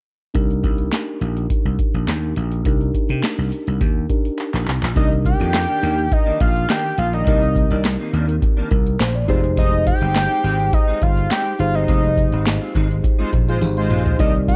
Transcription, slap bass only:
0.35 C2
0.63 C2
1.21 A#1
1.65 C2
1.94 A#1
2.08 D#2
2.37 A#1
2.65 C2
3.10 C3
3.38 C2
3.67 C2
3.81 D#2
4.54 A#1
4.67 C2
4.83 A#1
4.96 C2
5.40 F2
5.83 D#2
6.40 A#1
6.98 A#1
7.27 C2
7.71 C2
8.13 D#2
8.71 C2
9.00 A#1
9.29 F1
10.01 G1
10.44 G#1
11.02 G1
11.59 G1
11.88 F1
12.33 G#1
12.75 G#1
13.33 A#1
13.61 G#1
13.90 A#1
14.19 C2

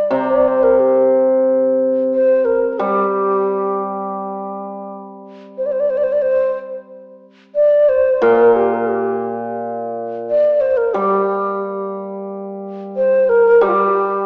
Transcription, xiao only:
Already playing: D5
0.13 C5
0.31 D5
0.48 C5
0.63 A#4
0.79 G4
2.14 C5
2.45 A#4
2.73 A#4
2.79 G4
5.58 C5
5.66 D5
5.72 C5
5.80 D5
5.90 C5
5.97 D5
6.04 C5
6.12 D5
6.22 C5
7.55 D5
7.89 C5
8.22 A#4
8.56 G4
8.74 A#4
8.90 G4
10.30 D5
10.61 C5
10.77 A#4
10.94 G4
12.96 C5
13.29 A#4
13.63 G4
13.69 F4
13.74 G4

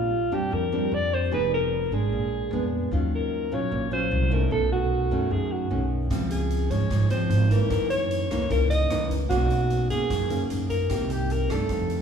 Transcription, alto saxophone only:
Already playing: F4
0.34 G4
0.54 A#4
0.94 D5
1.14 C5
1.34 B4
1.54 A#4
1.94 G#4
3.15 A#4
3.54 C#5
3.93 C5
4.33 A#4
4.52 A4
4.72 F#4
5.32 G#4
5.52 F#4
6.31 G#4
6.71 C#5
7.11 C5
7.50 A#4
7.71 A#4
7.90 C#5
8.51 A#4
8.70 D#5
9.29 F#4
9.91 G#4
10.70 A#4
11.12 G4
11.32 A#4
11.51 A4

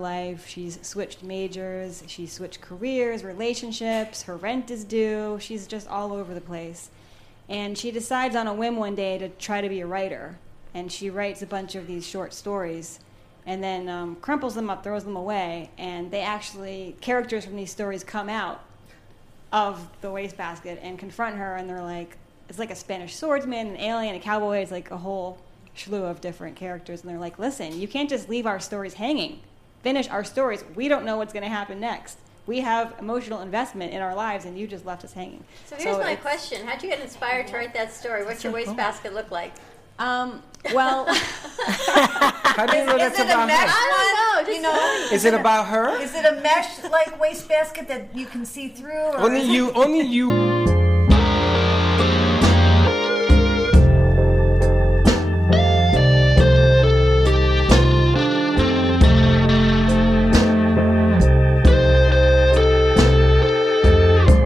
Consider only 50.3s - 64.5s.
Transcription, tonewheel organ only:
Already playing: G#3 D4 C5
53.72 D#3 G3 A4
59.02 D#4 G4 A4
64.26 G#3 D4 C5

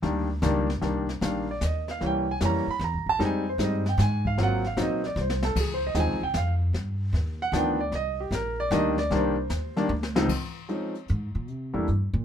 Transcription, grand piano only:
0.02 D#3 G3 A#3 D4
0.42 D#3 G3 A#3 D4
0.81 D#3 G3 A#3 D4
1.21 D#3 G3 A#3 D4 F5
1.51 D5
1.65 D#5
1.91 F5
2.01 E3 G3 A#3 C#4
2.06 G5
2.31 G#5
2.41 E3 G3 A#3 C#4
2.46 A#5
2.71 B5
2.84 A#5
3.09 A5
3.19 G3 G#3 C4 D#4
3.25 G#5
3.49 C5
3.59 G3 G#3 C4 D#4
3.64 D#5
3.89 G5
4.02 G#5
4.27 F5
4.38 F#3 A#3 C4 F4
4.43 F#5
4.67 F5
4.77 F#3 A#3 C4 D#4
4.82 D#5
5.06 D5
5.21 C5
5.45 A4
5.61 G#4
5.74 C5
5.87 D#5
5.95 F3 G#3 C4 D#4 G5
6.00 G#5
6.23 G5
6.37 F5
7.42 F#5
7.53 D#3 F3 B3 D4 G5
7.80 D5
7.95 D#5
8.20 G4
8.35 A#4
8.60 D5
8.71 D#3 G3 A#3 D4 D#5
8.99 D5
9.11 D#3 G3 A#3 D4
9.15 C5
9.76 D#3 G3 A#3 D4
10.15 C#2 F3 G#3 C4 D#4
10.69 F3 G#3 C4 C#4 D#4
11.73 G3 A3 A#3 D4 E4

